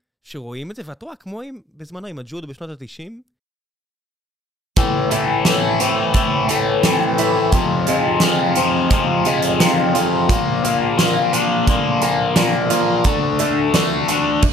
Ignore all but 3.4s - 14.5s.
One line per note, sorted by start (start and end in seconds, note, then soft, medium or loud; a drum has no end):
4.76 6.50 A2 medium
4.76 5.09 A2 medium
4.76 5.10 E3 medium
4.76 5.10 A3 medium
4.76 kick medium
4.76 closed hi-hat medium
5.10 5.45 A2 medium
5.10 5.45 E3 medium
5.10 5.45 A3 medium
5.10 6.49 A3 medium
5.10 closed hi-hat soft
5.45 5.79 A2 medium
5.45 5.79 E3 medium
5.45 5.80 A3 medium
5.45 7.18 E4 medium
5.45 snare medium
5.45 closed hi-hat soft
5.80 6.12 A2 medium
5.80 6.13 E3 medium
5.80 6.13 A3 medium
5.80 6.84 C4 medium
5.80 closed hi-hat medium
6.13 6.47 A2 medium
6.13 6.47 E3 medium
6.13 7.54 E3 medium
6.13 6.48 A3 medium
6.13 kick medium
6.13 closed hi-hat soft
6.48 6.82 A2 medium
6.48 6.83 E3 medium
6.48 6.83 A3 medium
6.48 7.54 A3 medium
6.48 closed hi-hat soft
6.83 7.18 A2 medium
6.83 7.18 E3 medium
6.83 7.18 A3 medium
6.83 7.54 C4 medium
6.83 snare medium
6.83 closed hi-hat soft
7.18 7.52 A2 medium
7.18 7.52 E3 medium
7.18 7.52 A3 medium
7.18 7.54 E4 medium
7.18 closed hi-hat soft
7.52 7.87 F2 medium
7.52 9.26 F2 medium
7.52 7.87 C3 medium
7.52 7.88 F3 medium
7.52 kick medium
7.52 closed hi-hat medium
7.87 8.21 F2 medium
7.87 8.21 C3 medium
7.87 8.22 F3 medium
7.87 9.25 G#3 medium
7.87 closed hi-hat soft
8.20 8.56 F2 medium
8.20 8.56 C3 medium
8.20 8.57 F3 medium
8.20 9.94 F4 medium
8.20 snare medium
8.20 closed hi-hat soft
8.56 8.89 F2 medium
8.56 8.90 C3 medium
8.56 8.90 F3 medium
8.56 9.60 C4 medium
8.56 closed hi-hat soft
8.90 9.24 F2 medium
8.90 9.25 C3 medium
8.90 9.25 F3 medium
8.90 10.30 F3 medium
8.90 kick medium
8.90 closed hi-hat soft
9.25 9.58 F2 medium
9.25 9.59 C3 medium
9.25 9.59 F3 medium
9.25 10.30 G#3 medium
9.25 closed hi-hat soft
9.42 closed hi-hat soft
9.59 9.93 F2 medium
9.59 9.93 C3 medium
9.59 9.94 F3 medium
9.59 10.30 C4 medium
9.59 snare medium
9.59 closed hi-hat soft
9.94 10.27 F2 medium
9.94 10.28 C3 medium
9.94 10.28 F3 medium
9.94 10.30 F4 medium
9.94 closed hi-hat soft
10.29 10.62 A#2 medium
10.29 12.03 A#2 medium
10.29 10.63 F3 medium
10.29 10.63 A#3 medium
10.29 kick medium
10.29 closed hi-hat medium
10.64 10.96 A#2 medium
10.64 10.97 F3 medium
10.64 10.97 A#3 medium
10.64 12.01 A#3 medium
10.64 closed hi-hat soft
10.98 11.31 A#2 medium
10.98 11.32 F3 medium
10.98 11.32 A#3 medium
10.98 12.69 F4 medium
10.98 snare medium
10.98 closed hi-hat soft
11.32 11.67 A#2 medium
11.32 11.67 F3 medium
11.32 11.67 A#3 medium
11.32 12.35 D4 medium
11.32 closed hi-hat medium
11.67 12.01 A#2 medium
11.67 13.04 D3 medium
11.67 12.01 F3 medium
11.67 12.02 A#3 medium
11.67 kick medium
11.67 closed hi-hat medium
12.02 12.34 A#2 medium
12.02 12.35 F3 medium
12.02 13.06 A#3 medium
12.02 12.35 A#3 medium
12.02 closed hi-hat soft
12.36 12.70 A#2 medium
12.36 12.70 F3 medium
12.36 12.71 A#3 medium
12.36 13.06 D4 medium
12.36 snare medium
12.36 closed hi-hat soft
12.70 13.04 A#2 medium
12.70 13.04 F3 medium
12.70 13.04 A#3 medium
12.70 13.05 F4 medium
12.70 closed hi-hat medium
13.04 14.44 D3 medium
13.04 13.38 D3 medium
13.04 13.39 A3 medium
13.04 13.39 D4 medium
13.04 kick medium
13.04 closed hi-hat medium
13.39 13.73 D3 medium
13.39 14.43 A3 medium
13.39 13.73 A3 medium
13.39 13.73 D4 medium
13.39 closed hi-hat soft
13.74 14.07 D3 medium
13.74 14.08 A3 medium
13.74 14.08 D4 medium
13.74 14.44 F#4 medium
13.74 snare medium
13.74 closed hi-hat soft
14.08 14.41 D3 medium
14.08 14.42 A3 medium
14.08 14.44 D4 medium
14.08 14.42 D4 medium
14.08 closed hi-hat medium
14.42 kick medium
14.42 crash medium